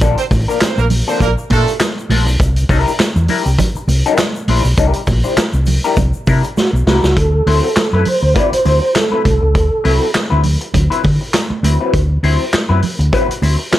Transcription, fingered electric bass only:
0.01 0.14 A#1 loud
0.31 0.44 A1 loud
0.62 muted fingered electric bass stroke soft
0.78 1.01 A#1 medium
1.20 1.33 A#1 medium
1.50 1.64 A#2 medium
2.10 2.26 A#1 loud
2.26 2.37 B1 medium
2.40 2.63 C2 loud
2.69 2.82 C2 medium
2.99 muted fingered electric bass stroke medium
3.16 3.26 E2 medium
3.46 3.56 C2 medium
3.75 muted fingered electric bass stroke soft
3.87 4.01 C2 medium
4.48 4.61 A#1 medium
4.64 4.75 B1 medium
4.77 4.91 C2 loud
5.07 5.20 A#1 loud
5.37 muted fingered electric bass stroke soft
5.53 5.77 C2 medium
5.97 6.10 C2 loud
6.27 6.40 C3 loud
6.73 6.84 B1 loud
6.87 7.00 C2 loud
7.03 7.14 C#2 medium
7.17 7.40 D2 loud
7.46 7.59 D2 loud
7.76 muted fingered electric bass stroke soft
7.93 8.03 F#2 medium
8.22 8.33 D2 medium
8.52 muted fingered electric bass stroke soft
8.66 8.79 D2 medium
9.25 9.38 C2 medium
9.42 9.55 C#2 medium
9.55 9.68 D2 loud
9.85 9.98 C2 medium
10.15 muted fingered electric bass stroke soft
10.32 10.55 D2 medium
10.74 10.87 D2 loud
11.05 11.17 D3 medium
11.50 muted fingered electric bass stroke soft
11.63 11.76 D2 loud
11.93 12.17 D2 loud
12.23 12.36 D2 loud
12.53 muted fingered electric bass stroke soft
12.69 12.80 F#2 medium
12.99 13.09 D2 medium
13.29 muted fingered electric bass stroke soft
13.42 13.55 D2 medium

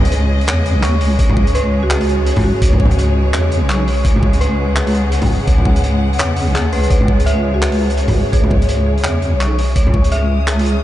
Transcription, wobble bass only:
0.00 0.49 C#2 loud
0.48 0.77 E2 loud
0.76 0.85 B1 medium
0.83 1.03 D#2 medium
1.01 1.18 C#2 loud
1.19 2.53 C#2 loud
2.62 3.35 C#2 loud
3.33 3.63 E2 loud
3.62 4.04 B1 medium
4.05 5.39 C#2 loud
5.47 6.20 C#2 loud
6.19 6.49 E2 loud
6.47 6.56 B1 medium
6.55 6.74 D#2 medium
6.72 6.89 C#2 loud
6.91 8.25 C#2 loud
8.33 9.06 C#2 loud
9.05 9.34 E2 loud
9.33 9.75 B1 medium
9.76 10.84 C#2 loud

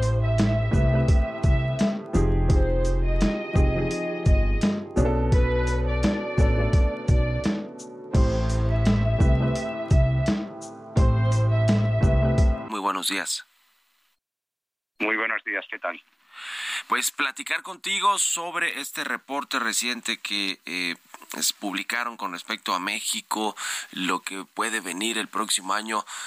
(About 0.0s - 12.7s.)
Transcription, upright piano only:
0.00 0.71 A2 medium
0.00 0.72 A3 medium
0.00 0.72 C4 medium
0.00 0.73 G4 medium
0.00 0.74 B4 medium
0.00 0.60 C5 medium
0.71 0.90 A2 medium
0.71 0.90 A3 medium
0.71 0.90 C4 medium
0.71 0.91 G4 medium
0.71 0.91 B4 medium
0.92 2.09 A2 medium
0.92 2.10 A3 medium
0.92 2.10 C4 medium
0.92 2.10 G4 medium
0.92 2.11 B4 medium
2.13 2.44 F3 loud
2.13 2.45 C4 medium
2.13 2.45 D#4 medium
2.13 2.45 G4 loud
2.13 2.46 G#4 loud
2.48 3.40 F3 medium
2.48 3.41 C4 medium
2.48 3.41 D#4 medium
2.48 3.41 G4 medium
2.48 3.42 G#4 medium
3.53 3.72 F3 medium
3.53 3.72 C4 medium
3.53 3.72 D#4 medium
3.53 3.73 G4 medium
3.53 3.73 G#4 medium
3.75 4.92 F3 medium
3.75 4.92 C4 medium
3.75 4.93 D#4 medium
3.75 4.93 G4 medium
3.75 4.93 G#4 medium
4.96 6.17 B2 loud
4.96 6.17 B3 medium
4.96 6.17 C#4 medium
4.96 6.18 D4 medium
4.96 5.05 G#4 medium
5.05 6.21 A4 loud
6.37 6.55 B2 medium
6.37 6.55 B3 medium
6.37 6.55 C#4 medium
6.37 6.56 D4 medium
6.37 6.56 A4 medium
6.57 7.74 B2 medium
6.57 7.75 A3 medium
6.57 7.74 B3 medium
6.57 7.75 D4 medium
6.57 7.75 A4 medium
8.13 9.06 A2 medium
8.13 9.06 A3 medium
8.13 9.06 C4 medium
8.13 9.07 G4 medium
8.13 9.07 C5 medium
9.18 9.37 A2 medium
9.18 9.37 A3 medium
9.18 9.37 C4 medium
9.18 9.38 G4 medium
9.18 9.38 B4 medium
9.40 10.56 A2 medium
9.40 10.57 A3 medium
9.40 10.57 C4 medium
9.40 10.57 G4 medium
9.40 10.58 B4 medium
10.96 11.88 A2 medium
10.96 11.88 A3 medium
10.96 11.89 C4 medium
10.96 11.89 G4 medium
10.96 11.89 C5 medium
12.00 12.19 A2 medium
12.00 12.19 A3 medium
12.00 12.20 C4 medium
12.00 12.20 G4 medium
12.00 12.20 B4 medium
12.22 12.69 A2 medium
12.22 12.69 A3 medium
12.22 12.69 C4 medium
12.22 12.69 G4 medium
12.22 12.69 B4 medium

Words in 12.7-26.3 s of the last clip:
Muy buenos días. Muy buenos días, ¿qué tal? Pues platicar contigo sobre este reporte reciente que eh, publicaron con respecto a México, lo que puede venir el próximo año